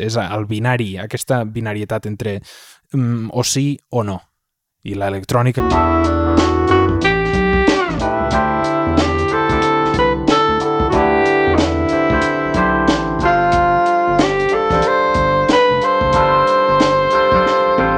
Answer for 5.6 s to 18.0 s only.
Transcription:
Already playing: tine electric piano B2 B3 C#4 E4 A4, tenor saxophone F#4
5.70 analog synth bass E2, tine electric piano E3 B3 D4 F#4 A4, tenor saxophone E4, kick, closed hi-hat
6.04 tenor saxophone D4, closed hi-hat
6.26 tine electric piano E3 B3 D4 F#4 B4
6.37 tenor saxophone F#4, snare, closed hi-hat
6.67 analog synth bass F#2, tine electric piano E3 B3 D4 F#4, tenor saxophone F#4, closed hi-hat
6.72 tine electric piano B4
6.89 kick
7.01 analog synth bass A1, tenor saxophone G4, closed hi-hat
7.24 snare
7.33 analog synth bass B1, kick, closed hi-hat
7.53 kick
7.67 analog synth bass A1, snare, closed hi-hat
7.88 analog synth bass A1, snare
7.98 tine electric piano A2 A3 D4 G4 B4, kick, closed hi-hat
8.03 tenor saxophone E4
8.20 analog synth bass C#2
8.31 analog synth bass D2, tine electric piano D3 D4 E4 G4 C5, kick, closed hi-hat
8.64 closed hi-hat
8.86 analog synth bass E2
8.97 tenor saxophone G4, snare, closed hi-hat
9.18 closed hi-hat
9.28 analog synth bass D2, tine electric piano D3 D4 E4 G4, closed hi-hat
9.33 tenor saxophone A4, tine electric piano C5
9.49 analog synth bass D2, tine electric piano D3 C4 D4 E4 G4, kick, closed hi-hat
9.62 closed hi-hat
9.84 analog synth bass C2, snare
9.94 analog synth bass C2, kick, closed hi-hat
9.99 tenor saxophone B4
10.27 analog synth bass D2, snare, closed hi-hat
10.32 tenor saxophone A4
10.48 analog synth bass D2
10.60 tine electric piano D3 D4 E4 G4 A4, closed hi-hat
10.65 tenor saxophone A4
10.80 analog synth bass C#2, kick
10.90 analog synth bass D2, tine electric piano D3 D4 E4, tenor saxophone F#4, kick, closed hi-hat
10.94 tine electric piano F#4 B4, tenor saxophone G4
11.01 tine electric piano G4
11.25 closed hi-hat
11.47 analog synth bass E2
11.55 tenor saxophone D#4, snare, closed hi-hat
11.61 tenor saxophone E4
11.89 analog synth bass D2, tine electric piano D3 D4 E4, closed hi-hat
11.93 tine electric piano G4 C5
12.10 analog synth bass D2, tine electric piano D3 D4 E4 G4 C5, kick
12.22 closed hi-hat
12.44 analog synth bass B1
12.54 analog synth bass B1, tine electric piano D3 D4 E4 G4, kick, closed hi-hat
12.58 tine electric piano C5
12.88 analog synth bass A1, snare, closed hi-hat
13.19 analog synth bass G1, tine electric piano G3 D4 F4 A4, kick, closed hi-hat
13.23 tenor saxophone F4, tine electric piano C5
13.52 kick, closed hi-hat
13.86 closed hi-hat
14.08 analog synth bass G1
14.19 snare, closed hi-hat
14.23 tenor saxophone G4
14.40 closed hi-hat
14.49 analog synth bass A1, tine electric piano G3 D4 F4, closed hi-hat
14.53 tine electric piano A4 D5, tenor saxophone A4
14.70 analog synth bass A1, tine electric piano G3 D4 F4 A4 C5, kick, snare, closed hi-hat
14.82 closed hi-hat
14.87 tenor saxophone C5
15.05 analog synth bass G1
15.14 analog synth bass G1, kick, closed hi-hat
15.49 analog synth bass F1, snare, closed hi-hat
15.53 tenor saxophone B4
15.70 analog synth bass F1
15.82 tine electric piano G3 D4 F4 A4 C5, tenor saxophone C5, closed hi-hat
16.01 analog synth bass F#1, kick
16.13 analog synth bass G1, tine electric piano G3 D4 F4 A4 B4, kick, closed hi-hat
16.23 tine electric piano C5
16.47 closed hi-hat
16.68 analog synth bass G1
16.80 snare, closed hi-hat
17.11 analog synth bass B1, tine electric piano G3 D4 F4 A4, closed hi-hat
17.15 tine electric piano C5
17.32 analog synth bass B1, tine electric piano G3 D4 F4 A4 D5, kick
17.46 snare
17.66 analog synth bass A1
17.78 analog synth bass A1, tine electric piano G3 D4 F4 A4 C5, high tom

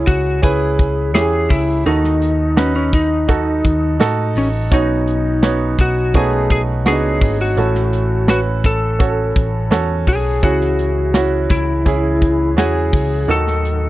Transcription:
Already playing: grand piano C#3 C#4 E4 G#4, lead electric guitar E4
0.07 picked electric bass C#2, lead electric guitar F#4, kick, closed hi-hat
0.42 picked electric bass C#2, grand piano C#4 E4 B4, lead electric guitar G#4, kick, closed hi-hat
0.79 kick, closed hi-hat
1.14 picked electric bass E2, grand piano C#4 E4 G4, lead electric guitar G#4, snare, closed hi-hat
1.21 grand piano G#4
1.50 picked electric bass C#2, lead electric guitar E4, kick, open hi-hat
1.86 picked electric bass D#2, grand piano D#3 D#4 F#4 A4, lead electric guitar D#4, closed hi-hat
2.04 snare
2.22 closed hi-hat
2.56 lead electric guitar C#4, grand piano D#4 F#4 B4, snare, closed hi-hat
2.76 lead electric guitar C#4
2.93 lead electric guitar D#4, kick, closed hi-hat
3.28 grand piano D#4 F#4 A4, kick, closed hi-hat
3.65 picked electric bass D#2, kick, closed hi-hat
4.00 picked electric bass A2, grand piano D#4 F#4 A4, snare, closed hi-hat
4.36 picked electric bass A1, lead electric guitar C#4, open hi-hat
4.71 picked electric bass B1, grand piano B2 B3 C#4 D#4 F#4 C#5, lead electric guitar D#4, kick, closed hi-hat
5.08 closed hi-hat
5.42 grand piano B3 C#4 D#4 F#4 C#5, snare, closed hi-hat
5.79 picked electric bass B1, lead electric guitar F#4, kick, closed hi-hat
6.14 picked electric bass B1, grand piano A3 B3 C#4 D#4 F#4, lead electric guitar G#4, kick, closed hi-hat
6.50 lead electric guitar G#4, kick, closed hi-hat
6.86 picked electric bass C#2, grand piano B3 C#4 D4 F#4 C#5, lead electric guitar G#4, snare, closed hi-hat
6.92 grand piano D#4
7.21 picked electric bass G#1, kick, open hi-hat
7.41 lead electric guitar F#4
7.57 picked electric bass A1, grand piano A2 C#4 F#4 A4, closed hi-hat
7.75 snare
7.93 closed hi-hat
8.28 grand piano C#4 F#4 B4, lead electric guitar F#4, snare, closed hi-hat
8.64 lead electric guitar A4, kick, closed hi-hat
8.99 grand piano C#4 F#4 A4, kick, closed hi-hat
9.36 picked electric bass A1, kick, closed hi-hat
9.71 picked electric bass E2, grand piano C#4 F#4 A4, snare, closed hi-hat
10.07 picked electric bass B1, lead electric guitar G#4, kick, open hi-hat
10.42 picked electric bass C#2, tonewheel organ C#3 E3 G#3 E4 G#4, grand piano C#3 C#4 E4 G#4, lead electric guitar F#4, kick, closed hi-hat
10.61 snare
10.79 closed hi-hat
11.14 grand piano C#4 E4 F#4, snare, closed hi-hat
11.50 picked electric bass C#2, lead electric guitar E4, kick, closed hi-hat
11.85 picked electric bass C#2, grand piano C#4 E4 G#4, kick, closed hi-hat
12.22 kick, closed hi-hat
12.57 picked electric bass E2, grand piano C#4 E4 F#4, lead electric guitar G#4, snare, closed hi-hat
12.93 picked electric bass C#2, kick, open hi-hat
13.28 picked electric bass D#2, tonewheel organ A2 D#3 F#3 D#4 F#4, grand piano D#3 D#4 F#4 A4, lead electric guitar A4, closed hi-hat
13.47 snare
13.65 closed hi-hat

